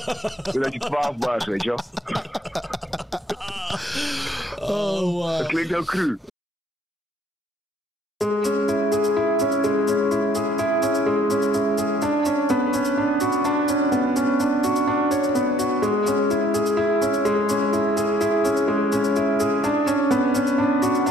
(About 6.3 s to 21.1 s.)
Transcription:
8.21 8.43 G#3 medium
8.21 shaker soft
8.45 8.67 C#4 medium
8.45 shaker soft
8.68 8.91 E4 medium
8.68 shaker soft
8.92 9.15 G#4 medium
8.92 shaker soft
9.04 shaker soft
9.17 9.39 E4 medium
9.39 9.63 C#4 medium
9.39 shaker soft
9.52 shaker soft
9.64 9.86 G#3 medium
9.64 shaker soft
9.88 10.10 C#4 medium
9.88 shaker medium
10.11 10.34 E4 medium
10.11 shaker soft
10.35 10.58 G#4 medium
10.35 shaker soft
10.58 10.82 E4 medium
10.58 shaker soft
10.82 11.05 C#4 medium
10.82 shaker medium
10.95 shaker soft
11.06 11.29 G#3 medium
11.30 11.53 C#4 medium
11.30 shaker soft
11.42 shaker soft
11.54 11.77 E4 medium
11.54 shaker soft
11.78 12.01 G#4 medium
11.78 shaker medium
12.02 12.25 D4 medium
12.02 shaker soft
12.25 12.48 C#4 medium
12.25 shaker medium
12.49 12.72 B3 medium
12.49 shaker soft
12.73 12.96 C#4 medium
12.73 shaker medium
12.85 shaker soft
12.97 13.20 D4 medium
13.21 13.43 F#4 medium
13.21 shaker medium
13.32 shaker soft
13.45 13.67 D4 medium
13.45 shaker soft
13.68 13.91 C#4 medium
13.68 shaker medium
13.92 14.15 B3 medium
13.92 shaker soft
14.16 14.39 C#4 medium
14.16 shaker medium
14.40 14.63 D4 medium
14.40 shaker soft
14.64 14.86 F#4 medium
14.64 shaker medium
14.76 shaker soft
14.87 15.10 D4 medium
15.11 15.25 C#5 medium
15.11 shaker medium
15.24 shaker soft
15.35 15.58 B3 medium
15.35 shaker soft
15.59 15.81 F#4 medium
15.59 shaker medium
15.82 16.05 G#3 medium
15.82 shaker soft
16.07 16.29 C#4 medium
16.07 shaker medium
16.31 16.53 E4 medium
16.31 shaker soft
16.54 16.77 G#4 medium
16.54 shaker medium
16.66 shaker soft
16.77 17.00 E4 medium
17.01 17.24 C#4 medium
17.01 shaker soft
17.14 shaker soft
17.25 17.48 G#3 medium
17.25 shaker soft
17.49 17.72 C#4 medium
17.49 shaker medium
17.73 17.96 E4 medium
17.73 shaker soft
17.97 18.19 G#4 medium
17.97 shaker soft
18.21 18.43 E4 medium
18.21 shaker soft
18.44 18.67 C#4 medium
18.44 shaker medium
18.57 shaker soft
18.68 18.91 G#3 medium
18.92 19.15 C#4 medium
18.92 shaker soft
19.04 shaker soft
19.16 19.39 E4 medium
19.16 shaker soft
19.40 19.63 G#4 medium
19.40 shaker medium
19.64 19.86 D4 medium
19.64 shaker soft
19.87 20.10 C#4 medium
19.87 shaker soft
20.11 20.34 B3 medium
20.11 shaker soft
20.34 20.57 C#4 medium
20.34 shaker medium
20.47 shaker soft
20.58 20.81 D4 medium
20.82 21.05 F#4 medium
20.82 shaker medium
20.95 shaker soft
21.06 21.10 D4 medium
21.06 shaker soft

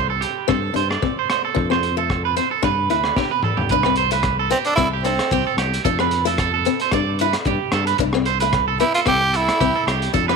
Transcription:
0.00 0.24 C2 medium
0.10 0.21 A4 medium
0.21 0.47 G4 medium
0.21 closed hi-hat medium
0.48 0.70 G2 medium
0.48 0.61 C4 medium
0.48 0.74 A4 medium
0.48 kick medium
0.48 cross-stick medium
0.74 0.96 G2 medium
0.74 0.88 D4 medium
0.74 0.90 C5 medium
0.74 closed hi-hat soft
0.90 1.16 D5 medium
0.90 cross-stick medium
1.02 1.16 C4 medium
1.02 kick medium
1.19 1.29 C5 medium
1.30 1.44 C5 medium
1.30 cross-stick medium
1.30 closed hi-hat soft
1.45 1.70 A4 medium
1.55 2.39 F2 medium
1.55 1.62 D4 medium
1.55 kick medium
1.70 1.84 C4 medium
1.70 1.96 C5 medium
1.70 cross-stick medium
1.83 closed hi-hat soft
1.97 2.11 A3 medium
1.97 2.23 A4 medium
2.10 kick medium
2.10 cross-stick medium
2.25 2.36 B4 medium
2.37 2.50 C4 medium
2.37 2.51 C5 medium
2.37 closed hi-hat soft
2.51 2.63 A4 medium
2.63 2.89 G2 medium
2.63 2.76 D4 medium
2.63 2.89 B4 medium
2.63 kick medium
2.63 cross-stick medium
2.89 3.10 D2 medium
2.89 3.04 E4 medium
2.89 3.16 B4 medium
2.89 closed hi-hat soft
3.04 cross-stick medium
3.16 3.31 D4 medium
3.16 3.31 G4 medium
3.16 kick medium
3.16 snare soft
3.31 3.43 B4 medium
3.43 3.58 A4 medium
3.43 mid tom medium
3.57 3.69 G4 medium
3.57 floor tom medium
3.69 4.53 C2 medium
3.69 3.79 D4 medium
3.69 3.96 B4 medium
3.69 kick medium
3.69 closed hi-hat soft
3.83 3.99 C4 medium
3.83 cross-stick medium
3.96 4.11 C5 medium
3.96 closed hi-hat soft
4.11 4.25 A3 medium
4.11 4.38 B4 medium
4.11 closed hi-hat medium
4.23 kick medium
4.23 cross-stick medium
4.23 closed hi-hat soft
4.39 4.51 A4 medium
4.50 4.64 B3 medium
4.50 4.58 C4 medium
4.50 4.66 G4 medium
4.50 closed hi-hat soft
4.65 4.75 D4 medium
4.65 4.92 A4 medium
4.65 closed hi-hat soft
4.76 5.19 C2 medium
4.76 4.91 C4 medium
4.76 4.88 E4 loud
4.76 kick medium
4.76 cross-stick medium
4.76 closed hi-hat soft
4.93 5.05 G4 medium
5.03 5.54 C4 medium
5.03 5.18 D4 medium
5.03 5.31 A4 medium
5.03 closed hi-hat medium
5.19 cross-stick medium
5.19 closed hi-hat soft
5.31 5.43 C2 medium
5.31 5.45 C4 medium
5.31 5.46 G4 medium
5.31 kick medium
5.31 closed hi-hat soft
5.47 5.58 A4 medium
5.57 5.78 C2 medium
5.57 5.84 G4 medium
5.57 cross-stick medium
5.57 closed hi-hat medium
5.74 closed hi-hat soft
5.85 6.67 F2 medium
5.85 5.93 D4 medium
5.85 5.99 A4 medium
5.85 kick medium
5.85 closed hi-hat soft
5.99 6.13 C4 medium
5.99 6.25 B4 medium
5.99 cross-stick medium
6.11 closed hi-hat soft
6.25 6.39 A3 medium
6.25 6.38 A4 medium
6.25 closed hi-hat soft
6.38 6.53 A4 medium
6.38 kick medium
6.38 cross-stick medium
6.38 closed hi-hat soft
6.54 6.79 A4 medium
6.65 6.80 C4 medium
6.65 closed hi-hat soft
6.80 6.93 C5 medium
6.80 closed hi-hat soft
6.91 7.34 G2 medium
6.91 7.06 D4 medium
6.91 7.19 D5 medium
6.91 kick medium
6.91 cross-stick medium
6.91 closed hi-hat soft
7.19 7.34 E4 medium
7.19 7.34 B4 medium
7.19 closed hi-hat medium
7.33 cross-stick medium
7.33 closed hi-hat soft
7.45 7.57 G2 medium
7.45 7.60 D4 medium
7.45 7.72 G4 medium
7.45 kick medium
7.45 closed hi-hat soft
7.72 7.93 G2 medium
7.72 7.87 A4 medium
7.72 cross-stick medium
7.72 closed hi-hat soft
7.87 7.97 B4 medium
7.87 closed hi-hat medium
7.98 8.82 C2 medium
7.98 8.07 D4 medium
7.98 muted clean electric guitar stroke medium
7.98 kick medium
7.98 closed hi-hat soft
8.13 8.28 C4 medium
8.13 cross-stick medium
8.25 8.40 C5 medium
8.25 closed hi-hat soft
8.40 8.55 A3 medium
8.40 8.66 B4 medium
8.40 closed hi-hat medium
8.53 kick medium
8.53 cross-stick medium
8.53 closed hi-hat soft
8.68 8.79 A4 medium
8.80 8.94 B3 medium
8.80 8.94 E4 medium
8.80 8.94 G4 medium
8.80 closed hi-hat medium
8.94 9.00 F4 medium
8.94 9.21 A4 medium
8.94 closed hi-hat medium
9.06 9.48 C2 medium
9.06 9.20 C4 medium
9.06 9.38 G4 loud
9.06 kick medium
9.06 cross-stick medium
9.06 closed hi-hat soft
9.21 9.33 G4 medium
9.33 9.89 E4 medium
9.33 9.59 A4 medium
9.33 closed hi-hat medium
9.49 cross-stick medium
9.49 closed hi-hat soft
9.60 9.72 C2 medium
9.60 9.74 C4 medium
9.60 9.74 G4 medium
9.60 kick medium
9.60 closed hi-hat soft
9.76 9.87 A4 medium
9.87 10.08 C2 medium
9.87 10.13 G4 medium
9.87 cross-stick medium
9.87 closed hi-hat medium
10.02 closed hi-hat soft
10.14 10.36 F2 medium
10.14 10.21 D4 medium
10.14 10.28 A4 medium
10.14 kick medium
10.14 closed hi-hat soft
10.28 10.36 C4 medium
10.28 10.36 B4 medium
10.28 cross-stick medium

